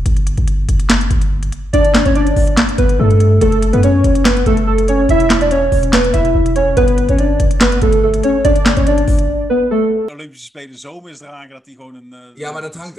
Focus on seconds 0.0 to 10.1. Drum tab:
HH |xxxxx-xxxxxx-xx-|xxxxxxoxxxxx-xx-|xxxxx-xxxxxx-xx-|xxxxx-oxxxxx-xx-|
CP |--------x-------|--x-----x-------|--------x-------|--x-----x-------|
SD |--------o-------|--o-----o-------|--------o-------|--o-----o-------|

HH |xxxxx-xxxxxx-xx-|xxxxxxox--------|
CP |--------x-------|--x-------------|
SD |--------o-------|--o-------------|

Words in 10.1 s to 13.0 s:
Olympische Spelen zo misdragen dat hij gewoon een. eh, Ja, maar dat hangt